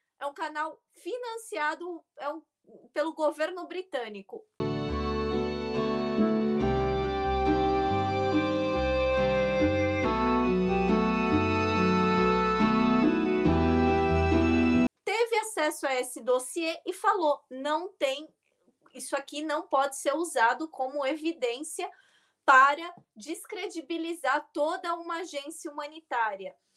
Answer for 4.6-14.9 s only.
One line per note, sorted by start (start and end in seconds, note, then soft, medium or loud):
4.60 4.86 A1 medium
4.60 6.62 D3 medium
4.60 4.85 A3 soft
4.60 4.88 A3 soft
4.60 4.88 B3 soft
4.60 5.28 B3 soft
4.60 4.89 F#4 medium
4.60 6.56 A4 medium
4.60 6.56 D5 medium
4.60 6.56 F#5 medium
4.60 6.58 A5 medium
4.88 6.56 D2 medium
4.88 5.31 D3 medium
4.88 5.32 A3 soft
4.88 5.31 B3 soft
4.88 5.30 F#4 medium
5.31 5.74 A3 soft
5.31 5.74 B3 soft
5.31 6.56 B3 soft
5.31 5.74 F#4 soft
5.74 6.60 D3 medium
5.74 6.60 A3 medium
5.74 6.60 B3 medium
5.74 6.61 F#4 medium
6.18 6.59 A3 medium
6.18 6.42 E4 medium
6.40 6.64 F#4 medium
6.59 7.20 C2 medium
6.59 7.03 C3 medium
6.59 9.99 C3 medium
6.59 7.03 D#3 medium
6.59 7.03 G3 medium
6.59 7.02 D4 medium
6.59 7.01 G4 medium
6.59 8.32 G4 medium
6.59 10.00 C5 medium
6.59 10.00 D5 medium
6.59 10.00 G5 medium
6.59 10.00 D6 medium
7.02 7.88 G3 soft
7.02 7.45 G3 soft
7.02 7.45 D4 soft
7.02 7.45 G4 soft
7.25 7.85 C2 medium
7.45 8.31 C3 medium
7.45 8.30 D#3 medium
7.45 8.30 G3 medium
7.45 8.31 D4 medium
7.45 8.31 D#4 soft
7.45 8.32 G4 medium
7.89 8.71 G1 medium
7.89 9.16 G3 soft
8.31 8.74 D#3 soft
8.31 8.74 G3 medium
8.31 8.73 D4 soft
8.31 9.59 D#4 soft
8.31 8.72 G4 medium
8.31 10.06 C5 loud
8.74 9.61 C2 medium
8.74 9.16 G3 soft
8.74 9.16 D4 soft
8.74 9.16 G4 soft
9.16 9.60 C3 medium
9.16 9.60 D#3 medium
9.16 9.60 G3 medium
9.16 10.01 G3 soft
9.16 9.59 D4 medium
9.16 9.58 G4 medium
9.59 10.00 F#1 medium
9.59 10.02 G3 soft
9.59 10.03 D4 soft
9.59 10.02 D#4 soft
9.59 10.03 G4 medium
10.02 10.63 B1 medium
10.02 10.45 B2 medium
10.02 13.42 B2 medium
10.02 10.46 D#3 medium
10.02 10.46 A3 medium
10.02 10.44 B3 medium
10.02 10.43 F#4 medium
10.02 10.41 A4 medium
10.02 14.87 B4 medium
10.02 13.42 F#5 medium
10.02 13.42 A5 medium
10.02 13.42 D#6 medium
10.45 11.73 F#3 soft
10.45 10.87 A3 soft
10.45 10.88 B3 soft
10.45 10.88 F#4 soft
10.67 11.28 B1 medium
10.67 10.91 G4 medium
10.88 11.74 B2 medium
10.88 11.72 D#3 medium
10.88 11.73 A3 medium
10.88 12.56 A3 soft
10.88 11.74 B3 medium
10.88 11.74 F#4 medium
10.88 13.05 A4 loud
11.31 12.13 F#1 medium
11.31 12.99 D#4 soft
11.73 12.17 D#3 soft
11.73 13.42 F#3 medium
11.73 12.17 A3 soft
11.73 12.16 B3 soft
11.73 12.15 F#4 medium
12.16 13.42 B1 medium
12.16 12.59 A3 soft
12.16 12.59 B3 soft
12.16 12.59 F#4 medium
12.59 13.02 B2 medium
12.59 13.03 D#3 medium
12.59 13.43 A3 soft
12.59 13.03 A3 medium
12.59 13.02 B3 medium
12.59 13.01 F#4 medium
13.02 13.45 A3 soft
13.02 13.45 B3 soft
13.02 13.44 D#4 soft
13.02 13.24 E4 medium
13.02 13.45 F#4 soft
13.25 13.48 F#4 medium
13.45 13.88 E2 medium
13.45 14.06 E2 medium
13.45 13.88 B2 medium
13.45 14.87 E3 medium
13.45 13.88 E3 medium
13.45 13.88 G3 medium
13.45 13.87 B3 medium
13.45 13.87 E4 medium
13.45 14.87 G4 loud
13.45 14.87 E5 medium
13.45 14.87 G5 medium
13.45 14.87 E6 medium
13.88 14.30 E3 soft
13.88 14.30 G3 soft
13.88 14.72 B3 medium
13.88 14.31 B3 soft
13.88 14.31 E4 medium
14.09 14.75 E2 medium
14.31 14.87 E2 medium
14.31 14.87 B2 medium
14.31 14.87 E3 medium
14.31 14.87 G3 medium
14.31 14.87 B3 medium
14.31 14.87 E4 soft
14.31 14.87 E4 medium
14.74 14.87 B1 medium
14.74 14.87 B3 soft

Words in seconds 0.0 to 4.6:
é um canal financiado é um, pelo governo britânico.